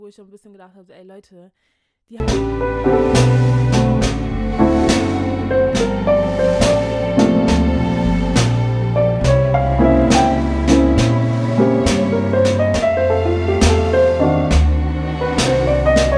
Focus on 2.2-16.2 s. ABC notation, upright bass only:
X:1
M:4/4
L:1/8
Q:"Swing" 1/4=69
K:Cmix
V:1 name="Upright bass" clef=bass
A,,,2 =B,,,2 (3A,,, ^F,,, D,,, F,,,2 | G,,,2 A,,,2 (3D,, B,,, G,,, B,,,2 | C,,2 _D,,2 B,,2 G,,2 | F,,2 E,,2 D,,2 C,,2 |]